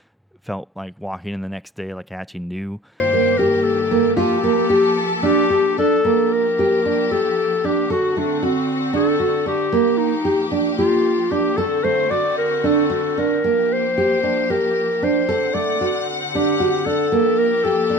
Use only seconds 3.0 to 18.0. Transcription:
Already playing: G2 D#3 A#3 G4 C5
3.13 A#3
3.37 G4 A#4
3.64 A4
3.91 A#3
4.16 F3 F4 G4 A4
4.44 A#3
4.70 G4
5.23 D4 G4
5.50 G4
5.78 D4 A4
6.05 F3 A#3 G4
6.33 A#4
6.59 G4
6.85 D4
7.11 G4 A4
7.64 D4 G4
7.88 D3 C4 F#4 A4
8.17 A3 D4
8.43 C4 F#4
8.93 D4 A4
9.20 F#4
9.46 D4 G4
9.72 F3 A#3 G4
9.97 D#4
10.25 G4
10.51 D4
10.78 F4 G4
11.31 D4 G4
11.56 D3 C4 F#4 A4
11.84 A3 C5
12.11 F#4 D5
12.38 A#4
12.64 D4 A4
12.90 F#4
13.18 D4 A#4
13.43 F3 A#3 G4
13.73 C5
13.98 G4
14.23 D4
14.50 G4 A#4
15.02 D4 C5
15.29 D3 C4 A4 F#5
15.54 A3 D5
15.81 F#4
16.35 D4 G4
16.60 F#4
16.86 D4 A4
17.12 F3 A#3 G4
17.38 A#4
17.64 G4 A4
17.90 D4

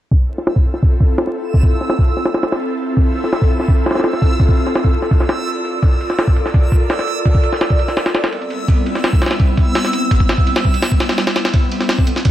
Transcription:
0.11 E6, kick, ride
0.29 ride
0.38 snare
0.47 snare, ride
0.56 kick
0.65 ride
0.74 snare
0.82 kick, ride
1.00 kick, ride
1.18 snare, ride
1.27 snare
1.36 ride
1.54 kick, ride
1.63 kick
1.72 ride
1.81 snare
1.90 snare, ride
1.99 kick
2.08 ride
2.17 snare
2.25 snare, ride
2.34 snare, ride
2.43 snare, ride
2.52 snare, ride
2.61 ride
2.70 ride
2.79 ride
2.97 kick, ride
3.15 ride
3.24 snare
3.33 snare, ride
3.42 kick
3.51 ride
3.60 snare
3.68 kick, ride
3.86 snare, ride
3.91 snare, ride
3.95 snare, ride
4.00 snare, ride
4.04 snare, ride
4.13 snare
4.22 kick, ride
4.40 kick, ride
4.49 kick
4.58 ride
4.67 snare
4.75 snare, ride
4.84 kick
4.93 ride
5.02 snare
5.11 kick, ride
5.20 snare
5.29 snare, ride
5.38 ride
5.47 ride
5.56 ride
5.65 ride
5.83 kick, ride
6.01 ride
6.10 snare
6.19 snare, ride
6.28 kick
6.36 ride
6.46 snare
6.54 kick, ride
6.72 kick, ride
6.90 snare, ride
6.99 snare
7.07 ride
7.25 kick, ride
7.35 kick
7.43 ride
7.53 snare
7.61 snare, ride
7.70 kick
7.79 ride
7.88 snare
7.97 snare, ride
8.06 snare, ride
8.15 snare, ride
8.24 snare, ride
8.32 ride
8.42 ride
8.50 ride
8.68 kick, ride
8.86 ride
8.95 snare
9.04 snare, ride
9.13 kick
9.22 snare, ride
9.26 snare, ride
9.31 snare, ride
9.39 kick, ride
9.57 kick, ride
9.75 snare, ride
9.85 snare
9.93 ride
10.11 kick, ride
10.20 kick
10.29 snare, ride
10.38 kick
10.47 ride
10.56 snare, ride
10.65 kick
10.74 ride
10.82 snare, ride
10.92 kick
11.00 snare, ride
11.09 snare, ride
11.18 snare, ride
11.27 snare, ride
11.36 snare, ride
11.45 snare, ride
11.53 E6, kick, ride
11.72 ride
11.81 snare
11.89 snare, ride
11.99 kick
12.07 ride
12.16 snare
12.25 kick, ride

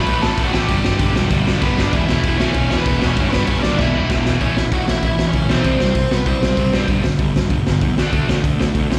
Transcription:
0.00 B4 B5
0.07 A1 A2 E3 A3, kick, open hi-hat
0.22 A2 E3 A3 A5, snare
0.26 A4
0.37 A1 A2 E3 A3, kick, open hi-hat
0.44 F#4 F#5
0.52 A1 A2 E3 A3 G5, snare
0.57 G4
0.68 G1 G2 D3 G3, kick, open hi-hat
0.84 G2 D3 G3, snare
0.99 G1 G2 D3 G3, kick, open hi-hat
1.14 E1 G2 D3 G3, snare
1.30 G1 G2 D3 G3, kick, open hi-hat
1.45 G2 D3 G3, snare
1.61 G1 G2 D3 G3 B3 B4, kick, open hi-hat
1.77 G1 G2 D3 G3 D4 D5, snare
1.92 E1 E2 B2 E3 E4 E5, kick, open hi-hat
2.07 E2 B2 E3 E4 E5, snare
2.23 E1 E2 B2 E3, kick, open hi-hat
2.38 D2 E2 B2 E3 C#4 C#5, snare
2.54 E1 E2 B2 E3, kick, open hi-hat
2.71 E2 B2 E3, snare
2.78 B3 B4
2.86 E1 E2 B2 E3, kick, open hi-hat
3.00 E1 E2 B2 E3, snare
3.06 C#4 C#5
3.17 G1 G2 D3 G3, kick, open hi-hat
3.30 G2 D3 G3 B3 B4, snare
3.45 G1 G2 D3 G3 C#4 C#5, kick, open hi-hat
3.62 D#2 G2 D3 G3 D4 D5, snare
3.78 E1 E2 B2 E3 E4 E5, kick, snare
3.95 E2 B2 E3
4.10 E1 E2 B2 E3, kick, snare
4.26 E1 E2 B2 E3, snare
4.41 A1 A2 E3 A3 C#4 C#5, kick, open hi-hat
4.57 A2 E3 E4 E5, snare
4.72 A1 A2 E3 F#4 F#5, kick, open hi-hat
4.87 A1 A2 E3 E4 E5, snare
5.03 A1 A2 E3 E4 E5, kick, open hi-hat
5.18 A1 A2 E3, snare
5.27 C#4 C#5
5.33 C#2 A2 E3, kick, open hi-hat
5.49 B1 A2 E3 A3 C4 C5, snare
5.64 C2 C3 G3 C4, kick, open hi-hat
5.79 C2 C3 G3, snare
5.95 C2 C3 G3, kick, open hi-hat
6.11 C3 G3 B3 B4, snare
6.26 C2 C3 G3 C4 C5, kick, open hi-hat
6.41 C2 C3 G3, snare
6.57 C2 C3 G3, kick, open hi-hat
6.72 G2 C3 G3 C4, snare
6.88 G1 G2 D3 G3, kick, open hi-hat
7.03 G2 D3, snare
7.19 G1 G2 D3, kick, open hi-hat
7.34 G1 G2 D3, snare
7.50 G1 G2 D3, kick, open hi-hat
7.67 G1 G2 D3, snare
7.81 E2 G2 D3, kick, open hi-hat
7.97 D2 D3 A3 D4, snare
8.13 D2 D3 A3 D4, kick, open hi-hat
8.29 D2 D3 A3, snare
8.44 D2 D3 A3, kick, open hi-hat
8.59 D3 A3, snare
8.74 D2 D3 A3, kick, open hi-hat
8.90 D2 D3 A3, snare

